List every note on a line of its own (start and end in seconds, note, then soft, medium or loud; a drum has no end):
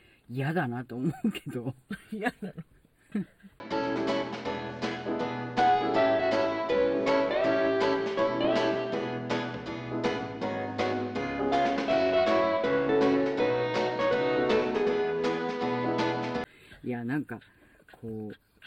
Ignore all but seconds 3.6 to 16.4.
3.70 4.30 E1 medium
3.70 3.93 E3 medium
3.70 3.93 G3 medium
3.70 3.93 C#4 medium
3.70 3.93 E4 medium
3.70 3.93 A4 medium
3.70 brush sweep soft
3.70 kick soft
3.83 snare soft
3.94 4.06 G3 medium
3.94 4.06 A3 medium
3.94 4.07 C#4 medium
3.94 4.07 E4 medium
3.94 snare soft
4.07 4.19 E3 medium
4.07 4.20 G3 medium
4.07 4.20 C#4 medium
4.07 4.20 E4 medium
4.07 4.20 A4 medium
4.07 snare medium
4.07 hi-hat pedal medium
4.33 snare soft
4.45 5.05 E1 medium
4.45 4.67 E3 medium
4.45 4.67 B3 medium
4.45 4.68 D4 medium
4.45 4.68 G#4 medium
4.45 brush sweep soft
4.45 kick soft
4.82 4.94 E3 medium
4.82 4.94 B3 medium
4.82 4.94 D4 medium
4.82 4.95 G#4 medium
4.82 snare medium
4.82 hi-hat pedal medium
5.06 5.18 G#3 medium
5.06 5.18 B3 medium
5.06 5.19 D4 medium
5.06 5.19 E4 medium
5.19 5.80 B1 medium
5.19 5.42 E3 medium
5.19 5.42 B3 medium
5.19 5.42 D4 medium
5.19 5.42 G#4 medium
5.19 brush sweep soft
5.19 kick soft
5.57 5.69 E3 medium
5.57 5.69 B3 medium
5.57 5.69 D4 medium
5.57 5.69 G#4 medium
5.57 5.93 G#4 medium
5.57 5.93 F#5 loud
5.57 snare medium
5.57 hi-hat pedal medium
5.80 5.93 G3 medium
5.80 5.93 A3 medium
5.80 5.93 C#4 medium
5.80 5.93 E4 medium
5.94 6.54 A1 medium
5.94 6.16 E3 medium
5.94 6.16 G3 medium
5.94 6.17 C#4 medium
5.94 6.17 E4 medium
5.94 6.18 G4 medium
5.94 6.17 A4 medium
5.94 6.18 E5 loud
5.94 brush sweep soft
5.94 kick soft
6.19 6.35 F#4 medium
6.19 6.32 E5 medium
6.31 6.43 E3 medium
6.31 6.43 G3 medium
6.31 6.43 C#4 medium
6.31 6.44 E4 medium
6.31 6.70 E4 medium
6.31 6.44 A4 medium
6.31 6.70 C#5 medium
6.31 snare medium
6.31 hi-hat pedal medium
6.69 7.29 E1 medium
6.69 6.91 E3 medium
6.69 6.91 G3 medium
6.69 6.91 C#4 medium
6.69 7.04 C#4 medium
6.69 6.92 E4 medium
6.69 6.92 A4 medium
6.69 7.08 B4 medium
6.69 brush sweep soft
6.69 kick soft
6.93 7.05 G3 medium
6.93 7.05 A3 medium
6.93 7.05 C#4 medium
6.93 7.06 E4 medium
7.06 7.18 E3 medium
7.06 7.18 G3 medium
7.06 7.18 C#4 medium
7.06 7.29 E4 medium
7.06 7.19 E4 medium
7.06 7.19 A4 medium
7.06 7.29 C#5 medium
7.06 snare medium
7.06 hi-hat pedal medium
7.31 8.14 G4 medium
7.31 8.17 E5 medium
7.44 8.04 A1 medium
7.44 7.66 E3 medium
7.44 7.66 G3 medium
7.44 7.66 C#4 medium
7.44 7.66 E4 medium
7.44 7.66 A4 medium
7.44 brush sweep medium
7.44 kick soft
7.80 7.92 E3 medium
7.80 7.92 G3 medium
7.80 7.93 C#4 medium
7.80 7.93 E4 medium
7.80 7.93 A4 medium
7.80 snare medium
7.80 hi-hat pedal medium
8.06 snare soft
8.17 8.78 E1 medium
8.17 8.40 E3 medium
8.17 8.40 G3 medium
8.17 8.40 C#4 medium
8.17 8.29 E4 medium
8.17 8.40 E4 medium
8.17 8.41 A4 medium
8.17 8.24 C#5 medium
8.17 brush sweep soft
8.17 kick soft
8.41 8.53 G3 medium
8.41 8.54 A3 medium
8.41 8.54 C#4 medium
8.41 8.54 E4 medium
8.41 8.89 G4 medium
8.41 8.88 E5 medium
8.55 8.67 E3 medium
8.55 8.67 G3 medium
8.55 8.67 C#4 medium
8.55 8.67 E4 medium
8.55 8.67 A4 medium
8.55 snare medium
8.55 hi-hat pedal medium
8.92 9.52 E1 medium
8.92 9.14 E3 medium
8.92 9.15 B3 medium
8.92 9.15 D4 medium
8.92 9.15 G#4 medium
8.92 brush sweep soft
8.92 kick soft
9.30 9.41 E3 medium
9.30 9.42 B3 medium
9.30 9.42 D4 medium
9.30 9.42 G#4 medium
9.30 snare medium
9.30 hi-hat pedal soft
9.54 kick medium
9.66 9.98 B1 medium
9.66 9.88 E3 medium
9.66 9.89 B3 medium
9.66 9.89 D4 medium
9.66 9.89 G#4 medium
9.66 brush sweep soft
9.66 kick soft
9.91 10.02 G#3 medium
9.91 10.03 B3 medium
9.91 10.03 D4 medium
9.91 10.03 E4 medium
10.04 10.36 A1 medium
10.04 10.15 E3 medium
10.04 10.16 B3 medium
10.04 10.16 D4 medium
10.04 10.16 G#4 medium
10.04 snare medium
10.04 hi-hat pedal medium
10.41 11.01 G#1 medium
10.41 10.63 D#3 medium
10.41 10.63 F#3 medium
10.41 10.64 B3 medium
10.41 10.64 D#4 medium
10.41 10.64 G#4 medium
10.41 brush sweep soft
10.41 kick soft
10.78 10.90 D#3 medium
10.78 10.90 F#3 medium
10.78 11.00 G#3 medium
10.78 11.00 B3 medium
10.78 10.90 B3 medium
10.78 11.01 D#4 medium
10.78 10.91 D#4 medium
10.78 11.01 F#4 medium
10.78 10.91 G#4 medium
10.78 snare medium
10.78 hi-hat pedal medium
11.15 11.75 C#2 loud
11.15 11.37 C#3 medium
11.15 11.38 G#3 medium
11.15 11.38 B3 medium
11.15 11.38 F4 medium
11.15 11.38 G#4 medium
11.15 brush sweep soft
11.15 kick soft
11.39 11.51 G#3 medium
11.39 11.51 B3 medium
11.39 11.51 C#4 medium
11.39 11.52 G#4 medium
11.52 11.64 C#3 medium
11.52 11.64 G#3 medium
11.52 11.64 B3 medium
11.52 11.87 C#4 medium
11.52 11.65 F4 medium
11.52 11.65 G#4 medium
11.52 11.88 F5 medium
11.52 hi-hat pedal medium
11.65 snare medium
11.78 snare medium
11.88 12.49 F#2 medium
11.88 12.11 C#3 medium
11.88 12.12 E3 medium
11.88 12.12 A3 medium
11.88 12.12 C#4 medium
11.88 12.13 F#4 medium
11.88 12.12 F#4 medium
11.88 12.11 E5 loud
11.88 brush sweep soft
11.88 kick medium
11.88 crash medium
12.13 12.27 F#4 medium
12.13 12.26 E5 loud
12.26 12.38 C#3 medium
12.26 12.38 E3 medium
12.26 12.39 A3 medium
12.26 12.39 C#4 medium
12.26 12.62 E4 medium
12.26 12.39 F#4 medium
12.26 12.61 C#5 medium
12.26 snare medium
12.26 hi-hat pedal medium
12.64 13.23 C#2 medium
12.64 12.86 C#3 medium
12.64 12.86 E3 medium
12.64 12.86 A3 medium
12.64 12.86 C#4 medium
12.64 12.87 C#4 medium
12.64 12.87 F#4 medium
12.64 12.89 B4 medium
12.64 brush sweep soft
12.64 kick soft
12.87 13.35 A3 medium
12.87 13.35 C#4 medium
12.87 13.35 E4 medium
12.87 13.36 F#4 medium
12.87 13.39 A4 medium
13.01 13.13 C#3 medium
13.01 13.13 E3 medium
13.01 13.13 A3 medium
13.01 13.13 C#4 medium
13.01 13.14 F#4 medium
13.01 snare medium
13.01 hi-hat pedal medium
13.26 snare soft
13.37 13.68 B1 medium
13.37 13.60 B2 medium
13.37 13.60 F#3 medium
13.37 13.60 A3 medium
13.37 13.60 D#4 medium
13.37 13.96 D#4 medium
13.37 13.60 F#4 medium
13.37 14.02 B4 medium
13.37 brush sweep medium
13.37 kick soft
13.74 14.07 B1 medium
13.74 13.86 B2 medium
13.74 13.86 F#3 medium
13.74 13.87 A3 medium
13.74 13.87 D#4 medium
13.74 13.87 F#4 medium
13.74 snare medium
13.74 hi-hat pedal medium
13.99 14.12 D#4 medium
13.99 14.13 C#5 medium
13.99 snare soft
14.11 14.44 C#2 medium
14.11 14.34 B2 medium
14.11 14.34 F#3 medium
14.11 14.35 A3 medium
14.11 14.35 D#4 medium
14.11 14.48 D#4 medium
14.11 14.35 F#4 medium
14.11 14.49 B4 medium
14.11 brush sweep medium
14.11 kick soft
14.35 14.84 A3 medium
14.35 14.84 B3 medium
14.35 14.84 D#4 medium
14.35 14.84 F#4 medium
14.49 14.81 D#2 medium
14.49 14.61 B2 medium
14.49 14.61 F#3 medium
14.49 14.61 A3 medium
14.49 14.61 B3 medium
14.49 14.62 D#4 medium
14.49 14.62 F#4 medium
14.49 14.56 A4 medium
14.49 snare medium
14.49 hi-hat pedal medium
14.62 snare soft
14.74 16.44 B3 medium
14.74 16.44 G#4 medium
14.74 snare soft
14.87 15.46 E2 loud
14.87 15.09 E3 medium
14.87 15.09 B3 medium
14.87 15.09 D4 medium
14.87 15.09 G#4 medium
14.87 brush sweep soft
14.87 kick soft
15.24 15.35 E3 medium
15.24 15.36 B3 medium
15.24 15.36 D4 medium
15.24 15.36 G#4 medium
15.24 snare medium
15.24 hi-hat pedal medium
15.48 snare soft
15.61 16.21 B1 medium
15.61 15.83 E3 medium
15.61 15.83 B3 medium
15.61 15.83 D4 medium
15.61 15.84 G#4 medium
15.61 brush sweep medium
15.61 kick soft
15.84 16.32 G#3 medium
15.84 16.32 B3 medium
15.84 16.33 D4 medium
15.84 16.33 E4 medium
15.98 16.10 E3 medium
15.98 16.10 B3 medium
15.98 16.10 D4 medium
15.98 16.10 G#4 medium
15.98 snare medium
15.98 hi-hat pedal medium
16.22 snare soft
16.34 16.44 E2 medium
16.34 16.44 E3 medium
16.34 16.44 B3 medium
16.34 16.44 D4 medium
16.34 16.44 G#4 medium
16.34 brush sweep medium
16.34 kick soft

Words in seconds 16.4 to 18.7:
いやなんかこ